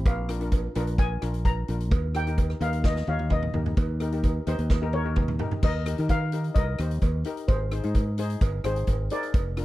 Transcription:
0.05 A#1 F5, kick, closed hi-hat, cowbell
0.29 D4 F4 A#4, cross-stick, closed hi-hat
0.41 D4 F4 A#4, closed hi-hat
0.52 kick, closed hi-hat, cowbell
0.75 A#1 D4 F4 A#4, closed hi-hat, cowbell
0.87 closed hi-hat
0.98 G#5, kick, closed hi-hat, cowbell
1.22 A#1 D4 F4 A#4, cross-stick, closed hi-hat
1.34 closed hi-hat
1.45 A#5, kick, closed hi-hat, cowbell
1.68 A#1 D4 F4 A#4, closed hi-hat
1.80 closed hi-hat
1.91 D#2, kick, closed hi-hat, cowbell
2.15 D#4 G4 A#4 G5, cross-stick, closed hi-hat
2.27 D#4 G4 A#4, closed hi-hat
2.38 kick, closed hi-hat, cowbell
2.50 cross-stick
2.60 D#2 D#4 G4 A#4 F5, closed hi-hat, cowbell
2.73 closed hi-hat
2.84 D#5, kick, snare, cowbell
2.96 snare
3.07 D#2 D#4 G4 C#5 F5, high tom
3.19 high tom
3.30 D#5, kick, mid tom, cowbell
3.43 mid tom
3.54 D#2 D#4 G4 A#4, floor tom
3.66 floor tom
3.77 D#2, kick, closed hi-hat, cowbell
4.00 D#4 G4 A#4, cross-stick, closed hi-hat
4.12 D#4 G4 A#4, closed hi-hat
4.24 kick, closed hi-hat, cowbell
4.47 D#2 D#4 G4 C5, closed hi-hat, cowbell
4.59 D#2, closed hi-hat
4.70 kick, snare, cowbell
4.82 D#4 G4 A#4
4.93 A#4 C#5, high tom
5.04 D#4 G4 A#4
5.16 kick, mid tom, cowbell
5.28 mid tom
5.39 D#4 G4 A#4, floor tom
5.51 floor tom
5.63 D#2 A#4 D#5, kick, crash, cowbell
5.86 D#4 G4 A#4, cross-stick, closed hi-hat
5.98 D#3 D#4 G4 A#4, closed hi-hat
6.09 A#4 F5, kick, closed hi-hat, cowbell
6.32 D#4 G4 A#4, closed hi-hat
6.44 closed hi-hat
6.55 C2 A#4 D#5, kick, closed hi-hat, cowbell
6.79 D#2 D#4 G4 C5, cross-stick, closed hi-hat
6.91 closed hi-hat
7.01 D#2, kick, closed hi-hat, cowbell
7.25 D#4 G4 A#4, closed hi-hat
7.37 closed hi-hat
7.48 G#1 G#4 C5, kick, closed hi-hat, cowbell
7.72 D#4 G#4 C5, cross-stick, closed hi-hat
7.83 G#2 D#4 G#4 C5, closed hi-hat
7.95 kick, closed hi-hat, cowbell
8.18 D#4 G#4 C5, closed hi-hat
8.30 closed hi-hat
8.41 G1, kick, closed hi-hat, cowbell
8.64 G#1 D#4 G#4 C5, cross-stick, closed hi-hat
8.76 closed hi-hat
8.87 G#1, kick, closed hi-hat, cowbell
9.10 D#4 G#4 A#4 C5 D5, closed hi-hat
9.23 closed hi-hat
9.34 F1, kick, closed hi-hat, cowbell
9.57 D4 F4 A#4, cross-stick, closed hi-hat

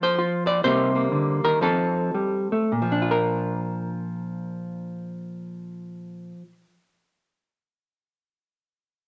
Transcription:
Already playing: F3 F4
0.03 C5
0.18 F4
0.47 D5
0.64 C3 G3 A#3 D#4 C5
0.95 A#3
1.12 D3
1.44 D#3 A#4
1.61 F3 C4 D#4 A4
2.15 G3
2.52 A3
2.72 A#2
2.82 F3
2.92 D4
3.02 F4
3.11 A#4

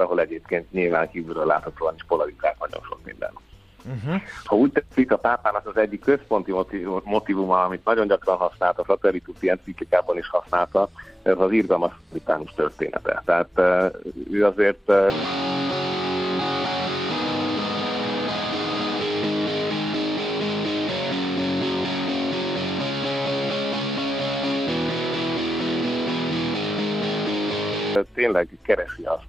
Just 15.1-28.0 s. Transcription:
Already playing: D#3 A#3 C#4 G4
15.23 C#3 F#3 C#4 F#4 G#4
15.70 F#3 C#4 F#4 G#4
16.39 C#4 F#4 G#4
16.64 C#3 F#3 C#4 F#4 G#4
16.87 C#4 F#4 G#4
17.11 G#2 D#3 G#3 B3 D#4 G#4
17.58 G#3 B3 D#4 G#4
18.28 G#3 B3 D#4 G#4
18.52 G#2 D#3 G#3 B3 D#4 G#4
18.76 G#3 B3 D#4 G#4
19.00 G#2 D#3 G#3
19.23 G#2 D#3 G#3
19.47 G#2 D#3 G#3
19.70 G#2 D#3 G#3
19.94 G#2 D#3 G#3
20.17 G#2 D#3 G#3
20.41 G#2 D#3 G#3
20.64 G#2 D#3 G#3
20.88 F#2 C#3 F#3
21.11 F#2 C#3 F#3
21.37 F#2 C#3 F#3
21.61 F#2 C#3 F#3
21.85 F#2 C#3 F#3
22.09 F#2 C#3 F#3
22.32 F#2 C#3 F#3
22.56 F#2 C#3 F#3
22.79 C#3 G#3 C#4
23.03 C#3 G#3 C#4
23.26 C#3 G#3 C#4
23.50 C#3 G#3 C#4
23.72 C#3 G#3 C#4
23.97 C#3 G#3 C#4
24.19 C#3 G#3 C#4
24.43 C#3 G#3 C#4
24.67 E2 B2 E3
24.89 E2 B2 E3
25.13 E2 B2 E3
25.36 E2 B2 E3
25.60 E2 B2 E3
25.83 E2 B2 E3
26.07 E2 B2 E3
26.31 E2 B2 E3
26.54 G#2 D#3 G#3
26.78 G#2 D#3 G#3
27.02 G#2 D#3 G#3
27.27 G#2 D#3 G#3
27.49 G#2 D#3 G#3
27.72 G#2 D#3 G#3

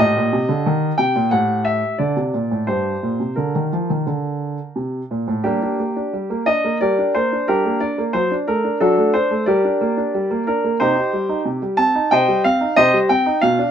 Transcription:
0.00 A2 G4 D#5
0.17 A#2
0.33 C3
0.49 D3
0.66 D#3
0.98 C3 G5
1.16 A#2
1.31 A2 G4 F#5
1.65 E5
1.98 D3 D5
2.17 C3
2.34 A#2
2.51 A2
2.67 G2 G4 C5
3.03 A#2
3.20 C3
3.36 D3 A#4
3.55 D#3
3.73 F3
3.90 D#3
4.06 D3
4.76 C3
5.11 A#2
5.28 A2
5.44 G3 A#3 D4 G4
5.63 D4
5.80 A#3
5.96 D4
6.13 G3
6.30 A#3
6.46 D4 D#5
6.64 A#3
6.81 G3 G4 A#4 D5
6.98 D4
7.15 A#3 C5
7.32 D4
7.48 G3 D4 G4 A#4
7.65 A#3
7.80 D4 D5
7.98 A#3
8.13 F#3 C5
8.31 D4
8.48 A3 A#4
8.64 D4
8.80 F#3 D4 F#4 A4
8.97 A3
9.14 D4 C5
9.31 A3
9.46 G3 G4 A#4 D5
9.65 D4
9.81 A#3
9.97 D4
10.14 G3
10.31 A#3
10.47 D4 A#4
10.64 A#3
10.80 C3 D#4 G4 C5
10.97 D#4
11.13 G3
11.29 D#4
11.45 C3
11.62 G3
11.77 C4 A5
11.95 D#4
12.11 C3 C5 D#5 G5
12.28 G3
12.44 C4 F5
12.61 D#4
12.76 C3 G4 C5 D#5
12.93 G3
13.09 C4 G5
13.26 D#4
13.41 B2 F5
13.59 D4

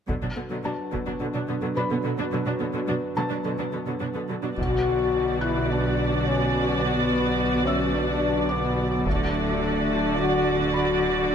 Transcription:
0.08 B2 D3 F#3 D4 F#4 B4, taiko
0.22 B2 F#3 D4
0.36 B2 D3 B3
0.51 B2 D3 F#3
0.64 B2 F#3 D4 A5
0.92 B2 D3 F#3, taiko
1.07 B2 F#3 D4
1.20 B2 D3 F#3
1.34 B2 F#3 D4
1.49 B2 D3 B3
1.62 B2 D3 F#3
1.76 B2 F#3 D4 B4 B5
1.91 B2 D3 B3
2.04 B2 D3 F#3
2.18 B2 F#3 D4
2.32 B2 D3 F#3
2.46 B2 F#3 D4
2.60 B2 D3 B3
2.74 B2 D3 F#3
2.88 B2 F#3 D4
3.16 B2 D3 F#3 A5
3.31 B2 F#3 D4
3.45 B2 D3 F#3
3.59 B2 F#3 D4
3.73 B2 D3 B3
3.86 B2 D3 F#3
4.01 B2 F#3 D4
4.15 B2 D3 B3
4.29 B2 D3 F#3
4.43 B2 F#3 D4
4.57 B1 B2 D3 F#3 F#4 B4 D5, taiko
5.41 E4 F#6
5.70 D4
6.27 C#4
6.83 B3
7.66 C#4 E5 E6
7.95 D4
8.49 B3 D6
9.05 D1 D3 F#3 A3 D4 F#4 A4 D5, taiko
10.18 F#4
10.74 B5
11.31 D4

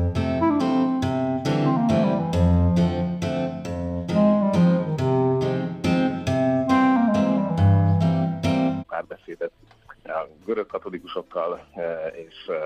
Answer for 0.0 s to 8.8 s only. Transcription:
0.15 C3 F3 A3 C4
0.41 E4
0.51 D4
0.60 C3 F3 A3 C4
1.02 C3
1.45 D3 E3 G3 C4
1.65 C4
1.77 A#3
1.89 D3 E3 G3 A3 C4
2.04 G3
2.19 E3
2.33 F2 F3
2.76 D3 F3 A3 C4
3.22 D3 F3 A3 C4
3.65 F2
4.08 D#3 F3 G#3 C4
4.13 G#3
4.42 G3
4.53 D#3 F3 G#3 C4
4.85 D#3
4.98 C3
5.41 D#3 F3 G#3 C4
5.84 D#3 F3 G#3 C4
6.27 C3
6.69 E3 G3 A#3 C4
6.97 A#3
7.08 G#3
7.14 E3 G3 A#3 C4
7.37 G3
7.50 E3
7.58 G2
8.00 E3 G3 A#3 C4
8.43 E3 G3 A#3 C4

